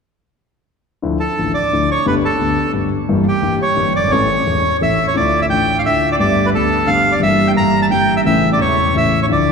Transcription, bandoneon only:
1.20 A4
1.54 D5
1.91 C#5
2.07 B4
2.25 A4
3.28 G4
3.62 C#5
3.96 D5
4.11 C#5
4.83 E5
5.08 C#5
5.17 D5
5.42 E5
5.50 G5
5.79 F5
5.86 E5
6.12 D5
6.20 D5
6.46 B4
6.55 A4
6.87 F5
7.12 D5
7.23 E5
7.48 G5
7.57 A#5
7.82 A5
7.91 G5
8.17 E5
8.26 E5
8.53 D5
8.61 C#5
8.97 E5
9.23 C#5
9.32 D5

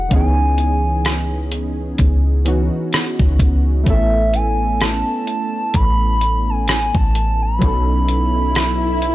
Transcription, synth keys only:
0.09 D#3 B3 C#4
0.14 E3 D#4 G#4
2.45 E3 B3 C#4 D#4 F#4
3.84 A3 B3 C#4
3.89 E4 A4
7.59 F#3 B3 C#4
7.63 D#4 A4

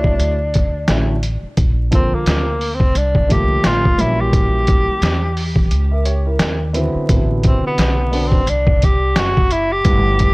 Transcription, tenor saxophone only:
Already playing: D4
1.94 C4
2.15 A#3
2.75 C4
2.98 D4
3.32 G4
3.66 F4
4.01 E4
4.21 G4
7.47 C4
7.67 B3
8.27 C4
8.49 D4
8.84 G4
9.18 F#4
9.52 E4
9.73 G4

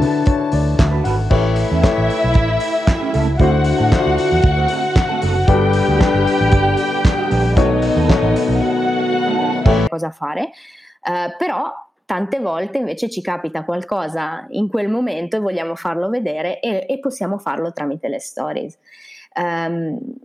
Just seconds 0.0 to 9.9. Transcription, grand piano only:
Already playing: D3 D4 E4 F#4 C#5 D5
0.01 B4
0.27 C#5
0.53 D5
0.79 E5
1.04 F#5
1.30 A3 E4 G4 B4 C#5
1.82 A3 E4 G4 B4 C#5
3.39 D3 D4 E4 F#4 C5
3.91 D3 D4 E4 F4 C5
3.99 F#4
5.48 G3 D4 G4 A4 B4
5.99 G3 D4 G4 A4 B4
7.56 B2 B3 D#4 A4 C#5
8.08 B2 B3 D#4 A4 C#5
9.65 A3 E4 G4 B4 C#5

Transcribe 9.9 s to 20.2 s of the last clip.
cosa fare, uh, però tante volte invece ci capita qualcosa in quel momento e vogliamo farlo vedere e, e possiamo farlo tramite le stories. Um,